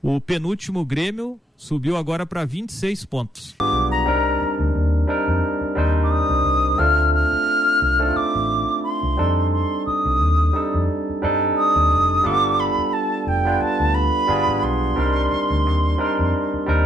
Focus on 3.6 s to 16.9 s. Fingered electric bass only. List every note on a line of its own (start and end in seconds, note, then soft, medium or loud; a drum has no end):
3.60 3.70 G#1 medium
3.73 4.08 B1 medium
4.08 4.35 C2 loud
4.41 muted fingered electric bass stroke medium
4.59 4.72 D2 loud
4.75 5.03 D#2 medium
5.28 5.40 F2 loud
5.61 muted fingered electric bass stroke soft
5.77 6.21 D#2 medium
6.29 6.42 C2 medium
6.45 6.73 C2 medium
6.79 7.23 D2 loud
7.33 muted fingered electric bass stroke soft
7.82 8.10 C2 medium
8.16 muted fingered electric bass stroke soft
8.35 8.63 A1 medium
9.03 9.15 C2 medium
9.19 9.62 F2 medium
9.87 muted fingered electric bass stroke soft
10.06 10.22 C2 medium
10.22 10.49 D#2 medium
10.74 10.86 F2 medium
11.09 muted fingered electric bass stroke soft
11.24 11.51 G2 medium
11.76 11.88 D#2 loud
11.91 12.19 F1 medium
12.26 12.69 G1 loud
12.78 muted fingered electric bass stroke medium
13.27 13.55 F1 medium
13.61 muted fingered electric bass stroke soft
13.80 14.08 D2 medium
14.29 14.44 G1 loud
14.49 14.61 G#1 loud
14.63 14.92 B1 medium
14.98 15.26 C2 loud
15.32 muted fingered electric bass stroke medium
15.50 15.66 D2 medium
15.66 15.94 D#2 medium
16.19 16.31 F2 loud
16.54 muted fingered electric bass stroke soft
16.68 16.85 D#2 loud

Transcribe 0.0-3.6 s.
O penúltimo Grêmio subiu agora para 26 pontos.